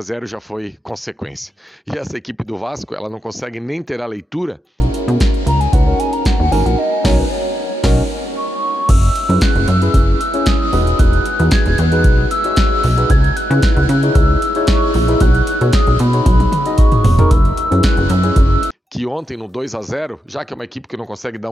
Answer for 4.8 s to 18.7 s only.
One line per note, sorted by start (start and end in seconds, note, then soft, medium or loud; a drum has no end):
4.80 5.41 C#4 medium
4.80 5.41 D#4 medium
4.80 5.41 F#4 medium
4.80 4.91 A#4 medium
4.80 5.42 A#4 medium
4.80 closed hi-hat soft
4.94 closed hi-hat medium
5.08 5.18 B2 loud
5.08 closed hi-hat medium
5.20 kick loud
5.20 snare loud
5.20 closed hi-hat medium
5.34 closed hi-hat soft
5.46 5.68 C#2 loud
5.46 5.62 A#5 loud
5.46 closed hi-hat medium
5.60 5.74 G#5 loud
5.60 closed hi-hat medium
5.73 5.94 C#2 medium
5.73 5.82 C#4 medium
5.73 5.83 D#4 medium
5.73 5.83 F#4 medium
5.73 5.83 B4 loud
5.73 6.01 F#5 loud
5.73 kick loud
5.73 closed hi-hat medium
5.86 6.32 C#4 medium
5.86 6.32 D#4 medium
5.86 6.32 F#4 medium
5.86 6.32 A#4 medium
6.00 6.15 G#5 loud
6.00 closed hi-hat medium
6.13 6.27 A#5 loud
6.13 closed hi-hat medium
6.25 6.38 F#5 loud
6.25 kick loud
6.25 snare medium
6.25 closed hi-hat medium
6.39 6.50 D#2 medium
6.39 6.53 F#5 loud
6.51 6.63 G#1 medium
6.51 6.78 C#4 loud
6.51 6.78 D#4 medium
6.51 6.78 F#4 medium
6.51 6.79 A#4 loud
6.51 6.67 G#5 loud
6.51 open hi-hat medium
6.66 6.76 A#1 medium
6.66 6.80 F#5 loud
6.66 closed hi-hat medium
6.78 7.06 D#5 loud
7.04 7.23 B1 loud
7.04 7.22 C#4 loud
7.04 7.23 D#4 loud
7.04 7.23 F#4 loud
7.04 7.23 A#4 loud
7.04 7.21 C#5 medium
7.04 kick loud
7.04 snare loud
7.04 crash medium
7.19 7.32 B4 medium
7.31 8.10 C#5 medium
7.83 8.02 B1 loud
7.83 8.02 C#4 loud
7.83 8.02 D#4 loud
7.83 8.02 F#4 loud
7.83 8.02 A#4 loud
7.83 kick loud
7.83 snare loud
7.83 crash medium
8.36 8.91 C#6 loud
8.89 9.10 F#1 loud
8.89 9.43 E6 loud
8.89 kick loud
8.89 closed hi-hat loud
8.89 crash loud
9.03 closed hi-hat soft
9.16 closed hi-hat medium
9.29 9.39 F#2 loud
9.29 9.65 C#4 medium
9.29 9.65 E4 medium
9.29 9.65 G#4 medium
9.29 9.65 B4 medium
9.29 closed hi-hat medium
9.41 9.69 F#6 loud
9.41 kick loud
9.41 snare loud
9.41 closed hi-hat loud
9.55 9.66 F#1 loud
9.55 closed hi-hat soft
9.68 9.89 F#2 loud
9.68 10.19 E6 loud
9.68 closed hi-hat medium
9.82 10.18 C#4 medium
9.82 10.18 E4 medium
9.82 10.18 G#4 medium
9.82 10.18 B4 medium
9.82 closed hi-hat medium
9.94 10.15 F#1 medium
9.94 kick loud
9.94 closed hi-hat loud
10.20 10.49 E6 loud
10.20 closed hi-hat medium
10.34 10.70 C#4 medium
10.34 10.70 E4 medium
10.34 10.70 G#4 medium
10.34 10.70 C#5 medium
10.34 closed hi-hat medium
10.46 10.99 D#6 loud
10.46 kick loud
10.46 snare loud
10.46 closed hi-hat medium
10.73 10.94 E1 medium
10.73 11.25 D#4 medium
10.73 11.26 F#4 medium
10.73 11.26 G#4 medium
10.73 11.26 B4 loud
10.73 open hi-hat medium
10.87 closed hi-hat medium
10.99 11.21 E1 loud
10.99 11.54 F#6 loud
10.99 kick loud
10.99 closed hi-hat medium
11.13 closed hi-hat soft
11.26 closed hi-hat medium
11.39 11.50 E2 loud
11.39 11.75 D#4 medium
11.39 11.75 F#4 medium
11.39 11.76 G#4 medium
11.39 11.76 B4 medium
11.39 closed hi-hat medium
11.51 11.80 G#6 loud
11.51 kick loud
11.51 snare loud
11.51 closed hi-hat loud
11.66 11.76 E1 loud
11.66 closed hi-hat soft
11.78 12.06 E2 loud
11.78 12.31 F#6 loud
11.78 closed hi-hat medium
11.92 12.28 D#4 medium
11.92 12.28 F#4 medium
11.92 12.28 G#4 medium
11.92 12.28 B4 medium
11.92 closed hi-hat medium
12.04 12.26 B1 loud
12.04 kick loud
12.04 closed hi-hat loud
12.31 13.12 E6 loud
12.31 closed hi-hat medium
12.44 12.81 D#4 medium
12.44 12.81 F#4 medium
12.44 12.81 G#4 medium
12.44 12.81 C#5 medium
12.44 closed hi-hat medium
12.56 kick loud
12.56 snare loud
12.56 closed hi-hat medium
12.84 13.05 B1 loud
12.84 open hi-hat medium
12.98 13.10 D#4 loud
12.98 13.10 F#4 medium
12.98 13.10 G#4 medium
12.98 13.10 B4 loud
12.98 closed hi-hat medium
13.10 13.31 C#2 loud
13.10 13.38 G#6 loud
13.10 kick loud
13.10 closed hi-hat loud
13.24 closed hi-hat soft
13.36 14.16 F#6 loud
13.36 closed hi-hat medium
13.50 13.60 C#3 loud
13.50 13.86 D#4 medium
13.50 13.86 E4 medium
13.50 13.86 G#4 medium
13.50 13.86 B4 medium
13.50 closed hi-hat medium
13.62 kick loud
13.62 snare loud
13.62 closed hi-hat loud
13.77 13.87 C#2 loud
13.77 closed hi-hat soft
13.89 14.10 C#3 loud
13.89 closed hi-hat medium
14.03 14.39 D#4 medium
14.03 14.39 E4 medium
14.03 14.39 G#4 medium
14.03 14.39 C#5 medium
14.03 closed hi-hat medium
14.15 14.37 C#2 loud
14.15 14.67 E6 loud
14.15 kick loud
14.15 closed hi-hat medium
14.42 closed hi-hat medium
14.55 14.92 D#4 medium
14.55 14.92 E4 medium
14.55 14.92 G#4 medium
14.55 14.92 C#5 loud
14.55 closed hi-hat medium
14.67 14.96 C#6 loud
14.67 kick loud
14.67 snare loud
14.67 closed hi-hat medium
14.94 15.16 A#1 loud
14.94 15.22 E6 loud
14.94 open hi-hat medium
15.08 15.20 D#4 medium
15.08 15.21 E4 medium
15.08 15.21 G#4 medium
15.08 15.21 B4 loud
15.08 closed hi-hat medium
15.20 15.42 B1 loud
15.20 15.72 F#6 loud
15.20 kick loud
15.20 closed hi-hat loud
15.35 closed hi-hat soft
15.47 closed hi-hat medium
15.61 15.71 B2 loud
15.61 15.97 D#4 medium
15.61 15.97 F#4 medium
15.61 15.97 G#4 medium
15.61 15.97 C#5 medium
15.61 closed hi-hat medium
15.73 16.01 D#6 medium
15.73 kick loud
15.73 snare loud
15.73 closed hi-hat loud
15.87 15.97 B1 medium
15.87 closed hi-hat soft
15.99 16.21 B2 loud
15.99 16.80 B5 loud
15.99 closed hi-hat medium
16.13 16.49 D#4 medium
16.13 16.49 F#4 medium
16.13 16.50 G#4 medium
16.13 16.50 C#5 medium
16.13 closed hi-hat medium
16.26 16.47 B1 loud
16.26 kick loud
16.26 closed hi-hat loud
16.26 high tom medium
16.40 closed hi-hat soft
16.40 high tom medium
16.52 closed hi-hat medium
16.52 mid tom medium
16.66 17.02 D#4 medium
16.66 17.02 F#4 medium
16.66 17.02 G#4 medium
16.66 17.02 D#5 medium
16.66 closed hi-hat medium
16.78 17.32 C#6 medium
16.78 kick loud
16.78 closed hi-hat medium
16.92 closed hi-hat soft
16.92 mid tom medium
17.04 17.26 E1 loud
17.04 floor tom loud
17.04 open hi-hat medium
17.18 17.31 D#4 medium
17.18 17.31 F#4 medium
17.18 17.31 G#4 medium
17.18 17.31 A#4 loud
17.18 closed hi-hat medium
17.18 floor tom loud
17.30 17.52 F#1 loud
17.30 17.85 E6 loud
17.30 kick loud
17.30 closed hi-hat loud
17.45 closed hi-hat soft
17.57 closed hi-hat medium
17.71 17.82 F#2 loud
17.71 18.07 C#4 medium
17.71 18.07 E4 medium
17.71 18.07 G#4 medium
17.71 18.07 B4 medium
17.71 closed hi-hat medium
17.83 18.12 F#6 loud
17.83 kick loud
17.83 snare loud
17.83 closed hi-hat loud
17.97 18.08 F#1 loud
17.97 closed hi-hat soft
18.10 18.31 F#2 loud
18.10 18.71 E6 loud
18.10 closed hi-hat medium
18.23 18.60 C#4 medium
18.23 18.60 E4 medium
18.23 18.60 G#4 medium
18.23 18.60 C#5 medium
18.23 closed hi-hat medium
18.36 18.58 F#1 loud
18.36 kick loud
18.36 closed hi-hat loud
18.63 closed hi-hat medium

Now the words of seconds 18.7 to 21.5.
que ontem no 2 a 0 já que é uma equipe que não consegue dar